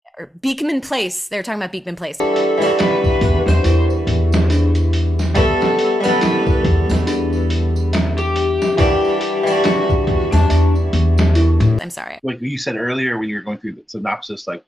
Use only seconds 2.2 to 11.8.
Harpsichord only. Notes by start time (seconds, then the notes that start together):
Already playing: E3 G3 D4 F#4
2.58 E3 G3
2.63 D4 F#4
5.35 G3 B3 F#4 A4
6.01 G3 B3
6.06 A4 F#5
8.78 E3 G3 D4
8.82 F#5
9.44 E3 G3
9.49 D4 F#4